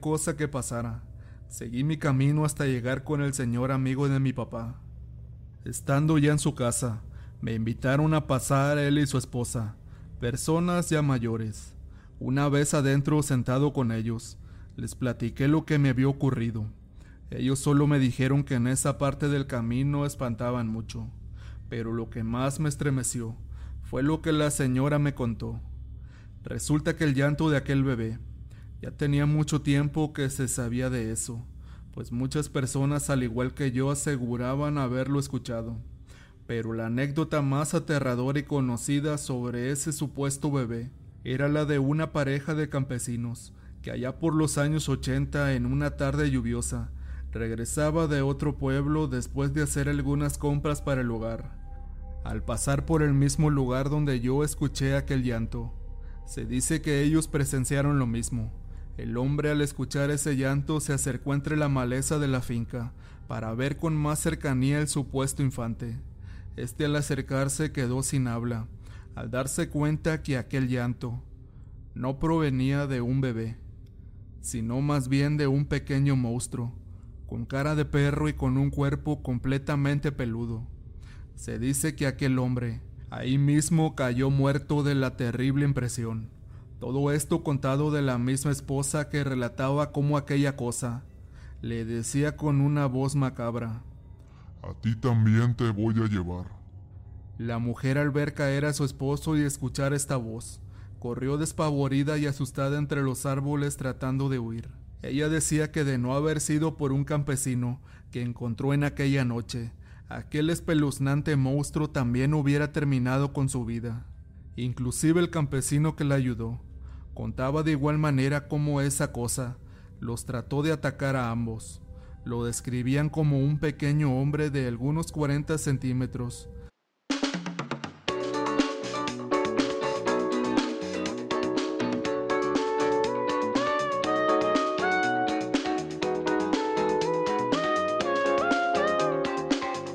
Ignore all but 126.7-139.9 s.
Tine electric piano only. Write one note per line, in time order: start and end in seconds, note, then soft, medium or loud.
128.08 128.77 D4 medium
128.08 128.77 F#4 medium
128.08 128.78 A4 medium
128.08 128.78 C#5 medium
129.31 129.84 D4 medium
129.31 129.84 F#4 medium
129.31 129.84 A4 medium
129.31 129.84 C#5 medium
130.06 130.76 D#4 medium
130.06 130.76 F#4 medium
130.06 130.76 A4 medium
130.06 130.76 C#5 medium
131.31 131.83 D#4 medium
131.31 131.83 F#4 medium
131.31 131.83 A4 medium
131.31 131.83 C#5 medium
132.05 132.22 D4 medium
132.05 132.23 F#4 medium
132.05 132.23 A4 medium
132.05 132.23 C#5 medium
132.30 132.64 D4 medium
132.30 132.65 F#4 medium
132.30 132.65 A4 medium
132.30 132.65 C#5 medium
132.79 133.49 D4 medium
132.79 133.49 F#4 medium
132.79 133.49 A4 medium
132.79 133.49 C#5 medium
134.04 134.21 D#4 medium
134.04 134.21 F#4 medium
134.04 134.21 A4 soft
134.04 134.21 C#5 medium
134.28 134.63 D#4 medium
134.28 134.63 F#4 medium
134.28 134.63 A4 medium
134.28 134.63 C#5 medium
134.78 135.48 D#4 medium
134.78 135.48 F#4 medium
134.78 135.48 A4 medium
134.78 135.48 C#5 medium
136.01 136.19 D#4 medium
136.01 136.20 F#4 medium
136.01 136.20 G#4 medium
136.01 136.20 B4 medium
136.26 136.61 D#4 medium
136.26 136.61 F#4 medium
136.26 136.61 G#4 medium
136.26 136.62 B4 medium
136.76 137.46 D#4 medium
136.76 137.46 F#4 medium
136.76 137.46 G#4 medium
136.76 137.46 B4 medium
137.99 138.17 C#4 medium
137.99 138.17 F4 medium
137.99 138.18 G#4 medium
137.99 138.18 C5 medium
138.24 138.60 C#4 medium
138.24 138.60 F4 medium
138.24 138.60 G#4 medium
138.24 138.60 C5 medium
138.73 138.97 C#4 medium
138.73 138.97 F4 medium
138.73 138.99 G#4 medium
138.73 138.98 C5 medium
138.98 139.79 C#4 medium
138.98 139.79 F4 medium
138.98 139.79 G4 medium
138.98 139.79 C5 medium